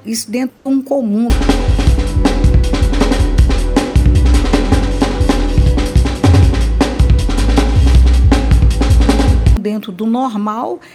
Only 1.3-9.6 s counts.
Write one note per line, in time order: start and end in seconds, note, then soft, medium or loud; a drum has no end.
1.30 1.67 E1 loud
1.30 snare soft
1.41 snare soft
1.49 snare loud
1.49 closed hi-hat medium
1.59 snare soft
1.68 2.15 F#1 medium
1.68 open hi-hat medium
1.79 snare soft
1.87 kick loud
1.87 closed hi-hat medium
1.98 snare soft
2.07 closed hi-hat medium
2.16 2.80 E1 medium
2.25 snare loud
2.25 closed hi-hat medium
2.44 kick loud
2.44 closed hi-hat medium
2.54 kick medium
2.64 closed hi-hat medium
2.73 snare soft
2.82 3.18 E1 loud
2.82 closed hi-hat medium
2.92 snare soft
3.00 snare loud
3.00 closed hi-hat medium
3.11 snare medium
3.11 closed hi-hat medium
3.19 3.37 E1 medium
3.19 closed hi-hat medium
3.38 3.75 E1 loud
3.38 kick loud
3.38 closed hi-hat medium
3.49 snare medium
3.58 closed hi-hat medium
3.76 snare loud
3.76 closed hi-hat medium
3.96 kick loud
3.96 closed hi-hat medium
4.06 kick loud
4.15 4.35 B1 medium
4.15 closed hi-hat medium
4.25 snare soft
4.34 4.70 E1 loud
4.34 snare soft
4.34 closed hi-hat medium
4.44 snare soft
4.53 snare loud
4.53 closed hi-hat medium
4.64 snare soft
4.72 5.18 F#1 medium
4.72 snare loud
4.72 closed hi-hat medium
4.82 snare soft
4.91 open hi-hat medium
5.01 snare loud
5.01 closed hi-hat medium
5.10 snare soft
5.20 5.84 E1 medium
5.20 open hi-hat medium
5.29 snare loud
5.29 closed hi-hat medium
5.39 snare soft
5.48 open hi-hat medium
5.58 kick medium
5.66 kick medium
5.66 closed hi-hat medium
5.77 snare medium
5.86 closed hi-hat medium
5.96 kick medium
5.96 closed hi-hat medium
6.05 snare soft
6.15 closed hi-hat medium
6.23 6.33 E2 loud
6.23 snare loud
6.23 closed hi-hat medium
6.34 6.42 E2 loud
6.34 snare loud
6.34 closed hi-hat medium
6.43 6.79 A1 medium
6.43 kick loud
6.43 closed hi-hat medium
6.53 snare soft
6.61 closed hi-hat medium
6.81 snare loud
6.81 closed hi-hat medium
6.99 kick medium
6.99 closed hi-hat medium
7.10 kick medium
7.19 7.39 E1 medium
7.19 closed hi-hat medium
7.29 snare soft
7.37 7.74 A1 loud
7.37 snare soft
7.37 closed hi-hat medium
7.48 snare soft
7.56 snare loud
7.56 closed hi-hat medium
7.68 snare soft
7.75 8.22 B1 medium
7.75 open hi-hat medium
7.86 snare soft
7.95 kick loud
7.95 closed hi-hat medium
8.05 snare soft
8.13 closed hi-hat medium
8.24 8.88 A1 medium
8.32 snare loud
8.32 closed hi-hat medium
8.51 kick loud
8.51 closed hi-hat medium
8.62 kick medium
8.70 closed hi-hat medium
8.81 snare medium
8.90 9.26 A1 loud
8.90 closed hi-hat medium
9.00 snare soft
9.09 snare loud
9.09 closed hi-hat medium
9.19 snare loud
9.19 closed hi-hat medium
9.27 9.45 A1 medium
9.27 closed hi-hat medium
9.46 9.57 A1 medium
9.46 kick loud
9.46 closed hi-hat medium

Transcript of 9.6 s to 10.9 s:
dentro do normal,